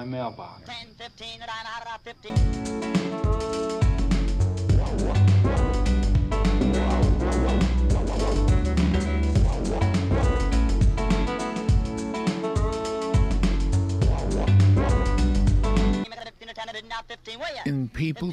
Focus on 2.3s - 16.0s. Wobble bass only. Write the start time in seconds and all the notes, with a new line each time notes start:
4.69 G1
5.44 B1
6.61 B1
7.19 B1
7.90 G1
9.36 F#1
10.10 B1
14.02 G1
14.76 B1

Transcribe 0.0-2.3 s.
mailbox.